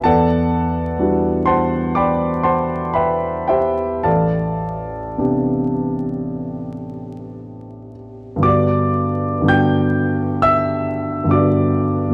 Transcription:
X:1
M:4/4
L:1/8
Q:1/4=60
K:G
V:1 name="Grand piano"
[Adfa]3 [cfac'] [dgbd'] [cfac'] [Begb] [Gceg] | [Ad=fa]6- [Adfa] z | [dd']2 [gg']2 [ee']2 [dd']2 |]
V:2 name="Grand piano"
E,,2 [E,G,DF]6 | A,,,2 [C,B,DG]6 | [G,,D,B,DF]2 [G,,D,B,DF]4 [G,,D,B,DF]2 |]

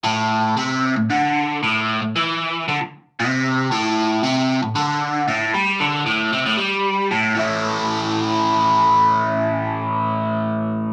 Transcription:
X:1
M:7/8
L:1/16
Q:1/4=115
K:Amix
V:1 name="Overdriven electric guitar" clef=bass
A,,4 =C,3 A,, D,4 A,,2- | A,, A,, E,4 D, z3 =C,4 | A,,4 =C,3 A,, D,4 A,,2 | G,2 D,2 A,,2 =C, A,, G,4 A,,2 |
[A,,E,A,CE]12- [A,,E,A,CE]2- | [A,,E,A,CE]12- [A,,E,A,CE]2 |]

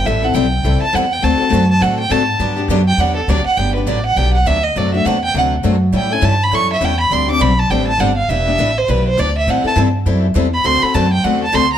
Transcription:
X:1
M:4/4
L:1/8
Q:"Swing" 1/4=204
K:G
V:1 name="Violin"
e f g3 a f g | a3 a f g a2- | a z2 g f A d f | g B d f g f e _e |
d e f g f z3 | g _a =a b ^c' e g b | c' d' b a g a f =f | e3 c B c d e |
f a z4 z b | c' b a g f a c' _b |]
V:2 name="Steel-string acoustic guitar"
[E,G,CEA] [CEA] [E,G,CEA] z [E,G,CEA] z [E,G,CEA] z | [D,A,CFA] [CFA] [D,A,CFA] z [D,A,CFA] z [D,A,CFA] z | [D,F,B,DG] [B,DG] [D,F,B,DG] z [D,F,B,DG] z [D,F,B,DG] z | [D,F,B,DG] [B,DG] [D,F,B,DG] z [D,F,B,DG] z [D,F,B,DG] z |
[C,F,A,DF] [A,DF] [C,F,A,DF] z [C,F,A,DF] z [C,F,A,DF] z | [E,G,^CEA] [CEA] [E,G,CEA] z [E,G,CEA] z [E,G,CEA] z | [D,G,CDG] [CDG] [D,G,CDG] z [D,G,CDG] z [D,G,CDG] z | [E,B,DG] [B,DG] [E,B,DG] z [E,B,DG] z [E,B,DG] z |
[E,G,CEA] [CEA] [E,G,CEA] z [E,G,CEA] z [E,G,CEA] z | [D,A,CFA] [CFA] [D,A,CFA] z [D,A,CFA] z [D,A,CFA] z |]
V:3 name="Steel-string acoustic guitar"
[E,G,CEA] z [E,G,CEA] z [E,G,CEA] z [E,G,CEA] z | [D,A,CFA] z [D,A,CFA] z [D,A,CFA] z [D,A,CFA] z | [D,F,B,DG] z [D,F,B,DG] z [D,F,B,DG] z [D,F,B,DG] z | [D,F,B,DG] z [D,F,B,DG] z [D,F,B,DG] z [D,F,B,DG] z |
[F,CDA] z [F,CDA] z [F,CDA] z [F,CDA] z | [E,G,^CEA] z [E,G,CEA] z [E,G,CEA] z [E,G,CEA] z | [D,G,CDG] z [D,G,CDG] z [D,G,CDG] z [D,G,CDG] z | [E,G,DEB] z [E,G,DEB] z [E,G,DEB] z [E,G,DEB] z |
[E,G,CEA] z [E,G,CEA] z [E,G,CEA] z [E,G,CEA] z | [D,A,CFA] z [D,A,CFA] z [D,A,CFA] z [D,A,CFA] z |]
V:4 name="Upright bass" clef=bass
A,,,2 B,,,2 C,, z E,,2 | D,, z F,,2 A,,2 _A,,2 | G,,2 F,,2 E,,2 D,, z | G,,,2 A,,,2 B,,,2 D,,2 |
F,,2 E,,2 D,,2 F,,2 | A,,2 G,,2 F,,2 E,,2 | D,,2 B,,,2 A,,,2 G,,,2 | E,,,2 A,,,2 B,,,2 D,,2 |
A,, z G,,2 F,,2 E,,2 | D,, z F,,2 E,,2 D,,2 |]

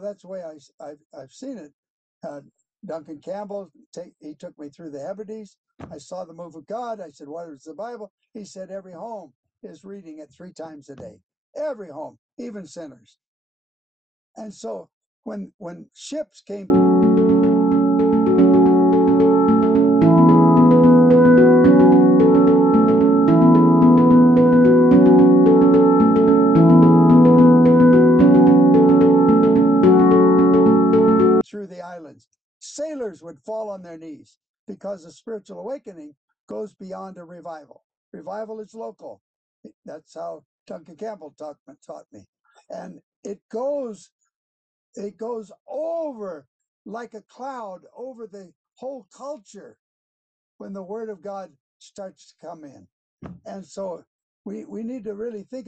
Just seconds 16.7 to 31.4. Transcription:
X:1
M:3/4
L:1/16
Q:"Swing 16ths" 1/4=110
K:F#m
V:1 name="Handpan"
F z A, A C A2 C2 A A, F | C F C2 A C A2 A, A C2 | E B, G2 B, B B,2 B B, F2 | C F C2 A C A2 A, A C2 |
E B, G2 B, B B,2 B B, F2 | C F C2 A C A2 A, A C2 | E B, G2 B, B B,2 B B, F2 | C F C2 A C A2 A, A C2 |
F C A2 C A A,2 A A, F2 |]
V:2 name="Handpan" clef=bass
F,12 | F,12 | E,12 | F,12 |
E,12 | F,12 | E,12 | F,12 |
F,12 |]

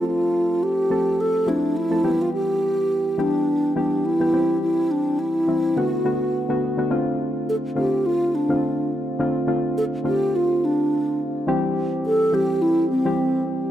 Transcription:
X:1
M:4/4
L:1/16
Q:"Swing 16ths" 1/4=105
K:Flyd
V:1 name="Alto flute"
F4 G4 A2 D2 E3 F | G6 D4 D2 E4 | E2 D2 E4 ^F6 z2 | z4 A2 G2 F2 D4 z2 |
z4 A2 G2 F2 D4 z2 | z4 A2 G2 E2 C4 z2 |]
V:2 name="Synth keys"
[F,A,CA]4- [F,A,CA] z [F,A,CA]3 z [F,A,CE]3 [F,A,CA] [E,G,B,G]2- | [E,G,B,G]4- [E,G,B,G] z [E,G,B,G]3 z [E,G,B,G]3 [E,G,B,G] [E,G,CG]2- | [E,G,CG]4- [E,G,CG] z [E,G,CE]2 [D,A,B,^F]2 [D,A,B,F]3 [D,A,B,F]2 [D,A,B,F] | [D,A,CF]4- [D,A,CF] z [D,A,CF]4 z [D,A,CF]4 z |
[D,A,CF]2 [D,A,CF]3 z [D,A,CF]6- [D,A,CF] z3 | [E,G,CG]4- [E,G,CG] z [E,G,CG]4 z [E,G,CG]4 z |]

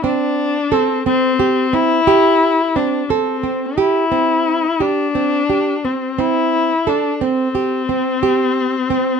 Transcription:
X:1
M:9/8
L:1/8
Q:3/8=59
K:C
V:1 name="Viola"
D2 C C2 E3 D | C2 E3 D3 C | E2 D C6 |]
V:2 name="Nylon-string guitar"
C2 A C G C G2 C | A C G C2 G C G C | C2 A C G C G2 C |]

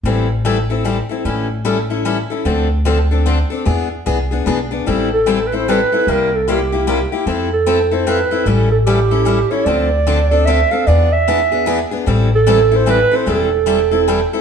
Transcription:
X:1
M:3/4
L:1/16
Q:"Swing" 1/4=150
K:Am
V:1 name="Clarinet"
z12 | z12 | z12 | z12 |
z2 A3- A/2 B/2 c2 B4 | _B2 A2 G6 z2 | z2 A4 c2 B4 | A2 A2 G6 ^c2 |
d8 e2 f2 | d2 e8 z2 | z2 A4 c2 B2 c2 | A8- A2 z2 |]
V:2 name="Steel-string acoustic guitar"
[E,G,CEA]2 z2 [E,G,CEA]2 [CEA]2 [E,G,CEA]2 [CEA]2 | [E,G,^CEA]2 z2 [E,G,CEA]2 [CEA]2 [E,G,CEA]2 [CEA]2 | [D,F,CDA]2 z2 [D,F,CDA]2 [CDA]2 [D,F,CDA]2 [CDA]2 | [E,B,D^G]2 z2 [E,B,DG]2 [B,DG]2 [E,B,DG]2 [B,DG]2 |
[E,G,CEA]2 z2 [E,G,CEA]2 [CEA]2 [E,G,CEA]2 [CEA]2 | [C,G,_B,EG]2 z2 [C,G,B,EG]2 [B,EG]2 [C,G,B,EG]2 [B,EG]2 | [F,CEA]2 z2 [F,CEA]2 [CEA]2 [F,CEA]2 [CEA]2 | [E,G,^CEA]2 z2 [E,G,CEA]2 [CEA]2 [E,G,CEA]2 [CEA]2 |
[D,F,CDA]2 z2 [D,F,CDA]2 [CDA]2 [D,F,CDA]2 [CDA]2 | [E,B,D^G]2 z2 [E,B,DG]2 [B,DG]2 [E,B,DG]2 [B,DG]2 | [E,G,CEA]2 z2 [E,G,CEA]2 [CEA]2 [E,G,CEA]2 [CEA]2 | [E,G,CEA]2 z2 [E,G,CEA]2 [CEA]2 [E,G,CEA]2 [CEA]2 |]
V:3 name="Upright bass" clef=bass
A,,,12 | A,,,12 | D,,12 | E,,4 C,,4 B,,,4 |
A,,,12 | C,,12 | F,,12 | A,,,12 |
D,,12 | E,,12 | A,,,12 | E,,,12 |]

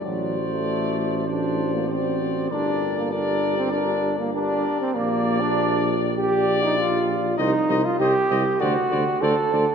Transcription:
X:1
M:4/4
L:1/16
Q:1/4=98
K:Gm
V:1 name="Trumpet"
d8 d4 d4 | d4 d4 d2 z2 d4 | d8 d8 | e2 e2 e2 e2 d2 d2 d2 d2 |]
V:2 name="Flugelhorn"
c8 c4 c4 | B4 B4 B2 z2 B4 | d8 d8 | c2 c2 c2 c2 c2 c2 c2 c2 |]
V:3 name="French horn"
^F8 F4 F4 | G4 G4 G2 z2 G4 | G8 G8 | G2 G2 G2 G2 A2 A2 A2 A2 |]
V:4 name="Trombone"
^F,3 A,4- A, D3 B, C4 | D3 B, D3 C D3 B, D3 C | B,3 D3 z2 G3 E F4 | E3 F G4 ^F4 A4 |]
V:5 name="Tuba" clef=bass
A,,,16 | G,,,12- G,,,2 z2 | B,,,16 | C,,2 C,,2 C,,2 C,,2 D,,2 D,,2 D,,2 D,,2 |]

